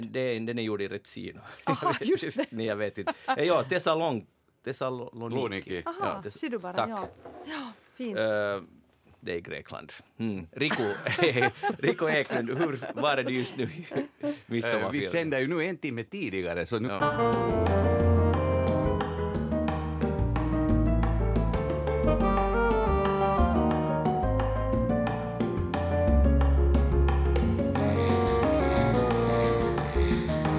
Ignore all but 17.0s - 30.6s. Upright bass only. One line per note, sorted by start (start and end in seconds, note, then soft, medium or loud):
17.00 17.44 A#1 medium
17.50 17.97 F2 medium
18.00 18.78 F2 medium
18.84 19.31 E2 medium
19.35 20.13 D#2 medium
20.19 20.66 A#1 medium
20.70 21.48 A1 medium
21.54 22.01 D2 medium
22.04 22.82 G1 medium
22.87 23.34 D2 medium
23.38 24.17 D#2 medium
24.23 24.70 G#1 medium
24.73 25.52 A#1 medium
25.57 26.04 F2 medium
26.07 26.86 C#2 medium
26.91 27.39 C#2 medium
27.43 28.21 F#2 medium
28.25 28.73 C#2 medium
28.77 29.55 A#1 medium
29.60 29.92 D2 medium
29.95 30.10 D2 medium
30.11 30.58 D#2 medium